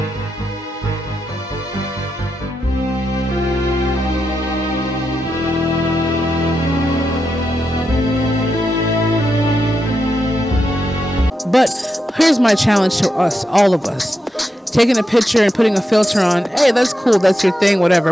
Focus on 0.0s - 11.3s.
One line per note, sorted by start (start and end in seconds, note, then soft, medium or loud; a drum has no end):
0.00 0.16 D#3 soft
0.00 1.24 D#4 soft
0.00 1.26 G#4 soft
0.00 1.27 B4 soft
0.16 0.24 G#1 soft
0.16 0.25 G#2 soft
0.16 0.25 D#3 soft
0.38 0.46 G#1 soft
0.38 0.47 G#2 soft
0.38 0.47 D#3 soft
0.83 0.91 G#1 soft
0.83 0.92 G#2 soft
0.83 1.05 D#3 soft
1.05 1.14 G#1 soft
1.05 1.14 G#2 soft
1.05 1.14 D#3 soft
1.28 1.36 G1 soft
1.28 1.38 G2 soft
1.28 1.37 F3 soft
1.28 2.39 F4 soft
1.28 2.44 B4 soft
1.28 2.43 D5 soft
1.51 1.59 G1 soft
1.51 1.60 G2 soft
1.51 1.59 D3 soft
1.73 1.82 G1 soft
1.73 1.82 G2 soft
1.73 1.94 G3 soft
1.96 2.04 G1 soft
1.96 2.04 G2 soft
1.96 2.04 D3 soft
2.18 2.27 G1 soft
2.18 2.27 G2 soft
2.18 2.26 F3 soft
2.40 2.49 G1 soft
2.40 2.49 G2 soft
2.40 2.48 D3 soft
2.40 2.62 B3 soft
2.40 2.63 B3 soft
2.63 5.28 C2 soft
2.63 5.23 C2 soft
2.63 3.29 C4 soft
2.63 3.31 C4 medium
2.63 7.85 G4 soft
2.63 5.23 C5 soft
2.63 5.23 G5 soft
2.63 taiko soft
3.30 3.96 F4 medium
3.30 3.95 F4 medium
3.95 5.27 D#4 medium
3.95 5.28 D#4 medium
5.26 7.90 E1 soft
5.26 7.88 E1 soft
5.26 7.89 E2 soft
5.26 6.55 E4 medium
5.26 7.85 B4 soft
5.26 10.52 E5 soft
6.57 7.22 C#4 medium
7.23 7.66 B3 soft
7.23 7.66 B3 medium
7.67 7.88 B3 medium
7.67 7.89 B3 medium
7.88 10.34 A1 medium
7.88 10.52 A1 medium
7.88 10.52 A2 medium
7.88 8.54 C4 medium
7.88 8.53 C4 medium
7.88 11.30 A4 medium
7.88 taiko medium
8.53 9.19 E4 medium
8.53 9.18 E4 medium
9.19 9.85 D4 medium
9.85 10.52 C4 medium
9.85 10.51 C4 medium
10.51 11.30 F#1 soft
10.51 11.30 F#2 soft
10.51 11.30 C#4 soft
10.51 11.30 C#4 medium
10.51 11.30 C#5 soft
10.51 11.30 F#5 soft
10.51 taiko medium
11.18 taiko medium